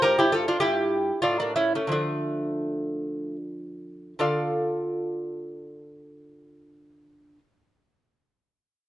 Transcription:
X:1
M:3/4
L:1/16
Q:1/4=76
K:Dm
V:1 name="Lute"
[GB] [EG] [FA] [DF] [EG]4 [DF] [B,D] [^CE] [A,C] | [A,D]8 z4 | [D,FAdf]12- | [D,FAdf]12 |]
V:2 name="Lute" clef=bass
G,,4 G,,4 A,,4 | [D,F,]12 | z12 | z12 |]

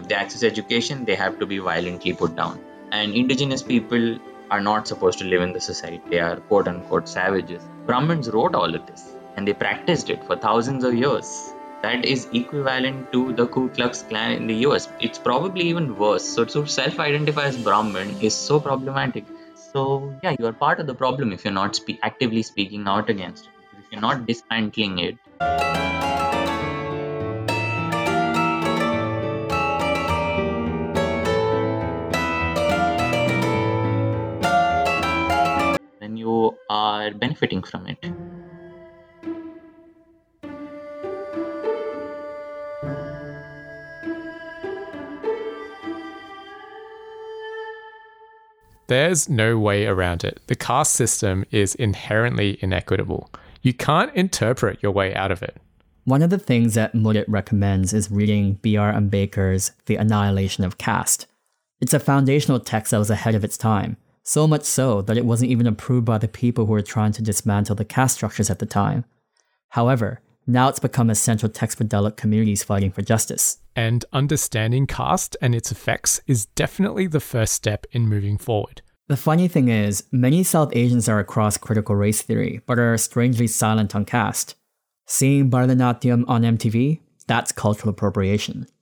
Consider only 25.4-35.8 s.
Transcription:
X:1
M:2/4
L:1/16
Q:1/4=104
K:Aphr
V:1 name="Bouzouki"
f e g2 f e d ^c- | ^c4- c z e2- | e d f2 e2 ^c d- | d4 e2 d e |
d6 ^c2 | A6 e2- | e d f2 e d B A- | A4- A z f2- |
f e g2 f e d ^c |]
V:2 name="Bouzouki"
D ^C E2 C C B, A,- | A,4- A, z B,2- | B, B, D2 B,2 A, A,- | A,4 ^C2 B, C |
B,6 A,2 | E,6 =B,2- | =B, _B, D2 =B, _B, G, E,- | E,4- E, z D2- |
D ^C E2 C C B, z |]
V:3 name="Nylon-string guitar"
[E,,E,A,^c]2 [A,^CE]2 E,,2 [A,CE]2 | D,2 [A,DF]2 A,,2 [A,DF]2 | E,2 [B,EG]2 E,2 [B,EG]2 | A,,2 [^C,EA]2 E,,2 [^CEA]2 |
E,,2 [B,EG]2 E,,2 [B,EG]2 | A,,2 [A,CE]2 E,,2 [A,CE]2 | E,,2 [^G,DE]2 =B,,2 [G,DE]2 | A,,2 [A,^CE]2 E,,2 [E,A,^c]2 |
E,,2 [A,^CE]2 E,,2 [A,CE]2 |]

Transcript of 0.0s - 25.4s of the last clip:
If they access education, they have to be violently put down. And indigenous people are not supposed to live in the society. They are quote unquote savages. Brahmins wrote all of this and they practiced it for thousands of years. That is equivalent to the Ku Klux Klan in the US. It's probably even worse. So to self identify as Brahmin is so problematic. So, yeah, you are part of the problem if you're not spe- actively speaking out against it. If you're not dismantling it,